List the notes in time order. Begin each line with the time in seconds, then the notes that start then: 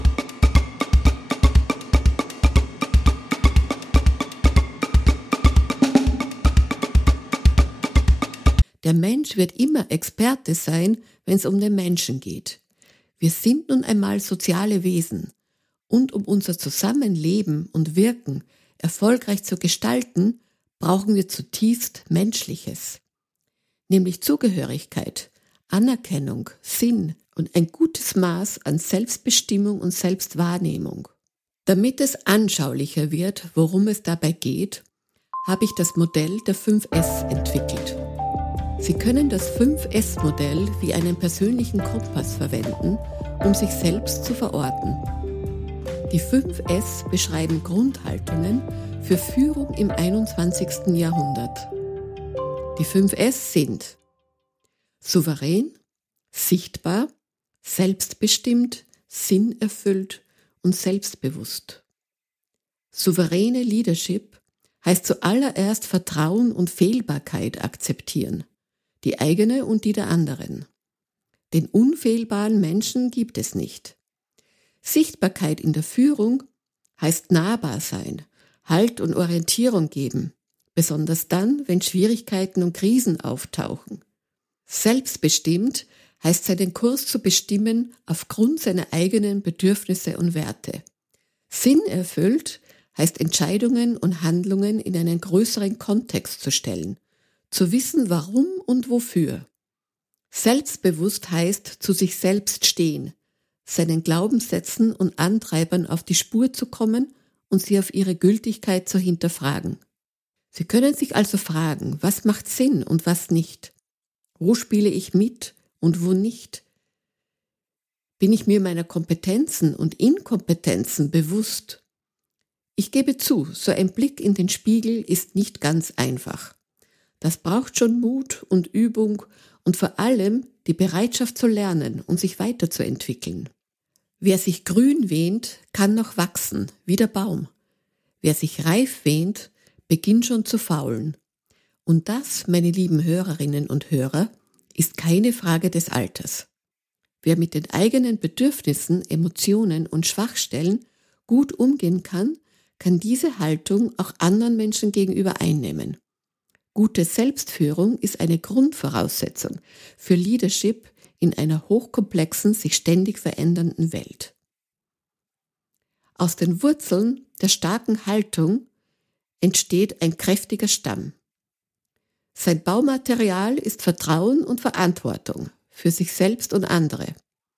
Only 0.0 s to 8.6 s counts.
0.05 kick, ride
0.18 cross-stick
0.29 ride
0.42 kick, cross-stick, ride
0.55 kick, cross-stick, ride
0.80 cross-stick, ride
0.93 kick, ride
1.05 kick, cross-stick, ride
1.30 cross-stick, ride
1.43 kick, cross-stick, ride
1.55 kick, ride
1.70 cross-stick
1.81 ride
1.93 kick, cross-stick, ride
2.06 kick, ride
2.19 cross-stick
2.30 ride
2.43 kick, cross-stick, ride
2.56 kick, cross-stick, ride
2.81 cross-stick, ride
2.94 kick, ride
3.06 kick, cross-stick, ride
3.31 cross-stick, ride
3.44 kick, cross-stick, ride
3.56 kick, ride
3.71 cross-stick
3.82 ride
3.94 kick, cross-stick, ride
4.06 kick, ride
4.20 cross-stick
4.32 ride
4.44 kick, cross-stick, ride
4.56 kick, cross-stick, ride
4.82 cross-stick, ride
4.94 kick, ride
5.07 kick, cross-stick, ride
5.32 cross-stick, ride
5.44 kick, cross-stick, ride
5.56 kick, ride
5.70 cross-stick
5.82 snare
5.95 snare
6.07 kick, ride
6.20 cross-stick
6.31 ride
6.45 kick, cross-stick, ride
6.57 kick, ride
6.71 cross-stick
6.82 cross-stick, ride
6.95 kick, ride
7.07 kick, cross-stick, ride
7.32 cross-stick, ride
7.45 kick, ride
7.58 kick, cross-stick, ride
7.83 cross-stick, ride
7.95 kick, cross-stick, ride
8.08 kick, ride
8.22 cross-stick
8.34 ride
8.46 kick, cross-stick, ride
8.59 kick, ride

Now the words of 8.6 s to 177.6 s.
der Mensch wird immer Experte sein, wenn es um den Menschen geht. Wir sind nun einmal soziale Wesen. Und um unser Zusammenleben und Wirken erfolgreich zu gestalten, brauchen wir zutiefst Menschliches. Nämlich Zugehörigkeit, Anerkennung, Sinn und ein gutes Maß an Selbstbestimmung und Selbstwahrnehmung. Damit es anschaulicher wird, worum es dabei geht, habe ich das Modell der 5S entwickelt. Sie können das 5S-Modell wie einen persönlichen Kompass verwenden, um sich selbst zu verorten. Die 5S beschreiben Grundhaltungen für Führung im 21. Jahrhundert. Die 5S sind souverän, sichtbar, selbstbestimmt, sinnerfüllt und selbstbewusst. Souveräne Leadership heißt zuallererst Vertrauen und Fehlbarkeit akzeptieren die eigene und die der anderen. Den unfehlbaren Menschen gibt es nicht. Sichtbarkeit in der Führung heißt nahbar sein, Halt und Orientierung geben, besonders dann, wenn Schwierigkeiten und Krisen auftauchen. Selbstbestimmt heißt seinen Kurs zu bestimmen aufgrund seiner eigenen Bedürfnisse und Werte. Sinn erfüllt heißt Entscheidungen und Handlungen in einen größeren Kontext zu stellen, zu wissen, warum und wofür. Selbstbewusst heißt zu sich selbst stehen, seinen Glaubenssätzen und Antreibern auf die Spur zu kommen und sie auf ihre Gültigkeit zu hinterfragen. Sie können sich also fragen, was macht Sinn und was nicht? Wo spiele ich mit und wo nicht? Bin ich mir meiner Kompetenzen und Inkompetenzen bewusst? Ich gebe zu, so ein Blick in den Spiegel ist nicht ganz einfach. Das braucht schon Mut und Übung und vor allem die Bereitschaft zu lernen und sich weiterzuentwickeln. Wer sich grün wähnt, kann noch wachsen, wie der Baum. Wer sich reif wähnt, beginnt schon zu faulen. Und das, meine lieben Hörerinnen und Hörer, ist keine Frage des Alters. Wer mit den eigenen Bedürfnissen, Emotionen und Schwachstellen gut umgehen kann, kann diese Haltung auch anderen Menschen gegenüber einnehmen. Gute Selbstführung ist eine Grundvoraussetzung für Leadership in einer hochkomplexen, sich ständig verändernden Welt. Aus den Wurzeln der starken Haltung entsteht ein kräftiger Stamm. Sein Baumaterial ist Vertrauen und Verantwortung für sich selbst und andere.